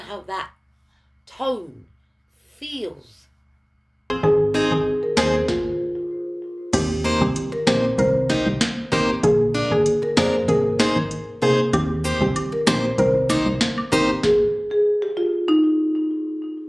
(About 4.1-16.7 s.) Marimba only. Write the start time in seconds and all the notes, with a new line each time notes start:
4.24 G#4
4.71 G#4
5.03 A#4
5.17 C5
5.49 F4
6.73 G4
7.21 G4
7.53 A#4
7.67 C5
7.99 C5
9.23 G#4
9.71 G#4
10.03 A#4
10.17 C5
10.48 A#4
11.73 G4
12.21 G4
12.53 A#4
12.67 C5
12.98 C5
14.23 G#4
14.71 G#4
15.02 G4
15.17 F4
15.48 D#4